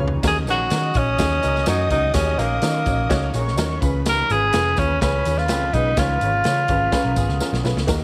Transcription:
Already playing: D#4 B4
0.00 C#2 C#4 F4 G#4 C#5
0.08 floor tom
0.23 D#2 D#3 C#4 D#4 F#4 A#4 D#5 D#6, kick, snare, closed hi-hat, tambourine
0.27 G#4
0.47 A#1 G#3 C#4 D#4 F#4 G#4 A#4, closed hi-hat, tambourine
0.70 D#3 C#4 D#4 F#4 A#4, snare, closed hi-hat, tambourine
0.94 A#1 C#4 D#4 F#4 C#5, kick, closed hi-hat, tambourine
1.18 D#2 C#4 D#4 F#4 G#4, kick, snare, closed hi-hat, tambourine
1.42 C#2 A#3 C#4 D#4 F#4 A#4, closed hi-hat, tambourine
1.56 snare
1.66 F#2 C#4 D#4 F#4 A#4 C#5, snare, closed hi-hat, tambourine
1.90 C#2 F#2 C#4 D#4 F#4 A#4, kick, closed hi-hat, tambourine
2.14 D#2 D#3 C#4 D#4 F#4 G#4, kick, snare, closed hi-hat, tambourine
2.38 A#1 G#3 A#3 C#4 D#4 F#4 G#4 A#4, closed hi-hat, tambourine
2.62 D#3 C#4 D#4 F#4 A#4, snare, closed hi-hat, tambourine
2.86 A#1 C#4 D#4 F#4 C#5, kick, closed hi-hat, tambourine
3.09 C#2 C#4 D#4 F#4 C#5, kick, snare, closed hi-hat, tambourine
3.33 A#1 A#3 C#4 D#4 F#4 G#4 A#4 C#5 C#6, closed hi-hat, tambourine
3.48 snare
3.56 D#2 C#4 D#4 F#4 A#4, snare, closed hi-hat, tambourine
3.81 C#2 C#3 C#4 F4 G#4 B4 B5, kick, closed hi-hat, tambourine
4.06 D#2 A#4, snare, closed hi-hat, tambourine
4.30 G#1 C#4 F4 G#4 B4, closed hi-hat, tambourine
4.53 F1 C#4 F4 G#4 B4, snare, closed hi-hat, tambourine
4.77 D#2 C#4 F4 G#4 C#5, kick, closed hi-hat, tambourine
5.01 C#2 C#4 F4 G#4 B4, kick, snare, closed hi-hat, tambourine
5.25 D#2 C#4 F4 G#4 C#5, closed hi-hat, tambourine
5.38 F4, snare
5.48 C#2 F2 C#4 F4 G#4 B4, snare, closed hi-hat, tambourine
5.73 B1 G#2 C#3 C#4 D#4 F4 G#4 B4, kick, closed hi-hat, tambourine
5.97 C#2 G#2 C#4 F4 G#4 C#5, kick, snare, closed hi-hat, tambourine
6.21 G#1 C#4 F4 G#4 C#5, closed hi-hat, tambourine
6.44 C#3 C#4 F4 G#4 C#5, snare, closed hi-hat, tambourine
6.68 G#1 C#4 F4 G#4 B4 C#5, kick, closed hi-hat, tambourine
6.92 C#4 F4 G#4 A#4 B4, kick, snare, closed hi-hat, tambourine
7.05 B1
7.15 G#1 B3 C#4 F4 G#4 B4, kick, closed hi-hat, tambourine
7.29 C#2, snare
7.40 C#4 F4 G#4 A#4, snare, tambourine
7.53 B1, snare
7.63 B1 C#4 F4 G#4 B4, snare, tambourine
7.76 C#2, snare
7.87 D#2 D#3 A#3 D#4 F#4 A#4, kick, snare, closed hi-hat, tambourine

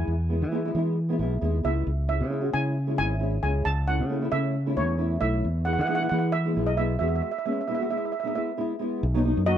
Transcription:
Already playing: G#3 B3 E4 G#5
0.08 E2
0.29 G#3 B3 E4
0.42 E3
0.51 G#3 B3 E4
0.65 G#3 B3 E4
0.75 E3 G#3 B3 E4
1.09 G#3 B3 E4
1.19 B1 G#3 B3 E4
1.41 D#2 G#3 B3 E4
1.63 C#2 G#3 B3 E4 E5
1.87 C#2
2.08 G#3 C#4 E4 E5
2.21 C#3
2.29 G#3 C#4 E4
2.41 G#3 C#4 F#4
2.52 C#3 G#3 C#4 E4 G#5
2.87 G#3 C#4 E4
2.96 G#1 G#3 C#4 E4 G#5
3.20 G#3 C#4 E4
3.43 C#2 G#3 C#4 E4 G#5
3.65 C#2 A5
3.87 A3 C#4 E4 F#5
3.99 C#3
4.09 A3 C#4 E4
4.21 A3 C#4 E4
4.31 C#3 A3 C#4 E4 E5
4.66 A3 C#4 E4
4.76 E2 A3 C#4 E4 C#5
4.98 A3 C#4 E4
5.20 B1 A3 C#4 E4 E5
5.45 E2
5.65 G#3 B3 E4 F#5
5.73 F#5
5.78 E3 F#5
5.87 G#3 B3 D#4 F#5
5.95 F#5
6.00 G#3 B3 E4 F#5
6.09 E3 G#3 B3 E4 F#5
6.19 F#5
6.32 E5
6.45 G#3 B3 E4
6.55 B1 G#3 B3 E4
6.67 D#5
6.77 G#3 B3 E4 E5
6.99 E2 G#3 B3 F#4 E5
7.08 E5
7.16 E5
7.22 E5
7.31 E5
7.38 E5
7.45 G#3 B3 C#4 E5
7.53 E5
7.61 E5
7.68 G#3 B3 E4 E5
7.75 E5
7.79 G#3 B3 F#4
7.83 E5
7.89 G#3 B3 E4 E5
7.98 E5
8.05 E5
8.12 E5
8.20 G#3 E5
8.24 B3 D#4 E5
8.34 G#3 B3 E4 E5
8.57 G#3 B3 E4
8.79 G#3 B3 E4
9.03 B1
9.14 F#3 B3 D#4
9.24 F#3 B3 D#4
9.37 F#2
9.46 F#3 B3 D#4 F#4 D#5

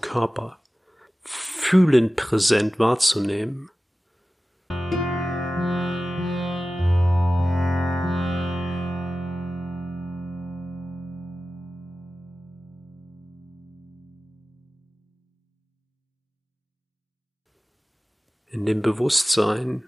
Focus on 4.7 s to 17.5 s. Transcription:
Already playing: F2 C3 F3
4.92 C3 F4
5.56 F3
6.17 F3
6.78 F2
7.39 C3
8.03 F3

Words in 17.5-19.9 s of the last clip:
in dem Bewusstsein,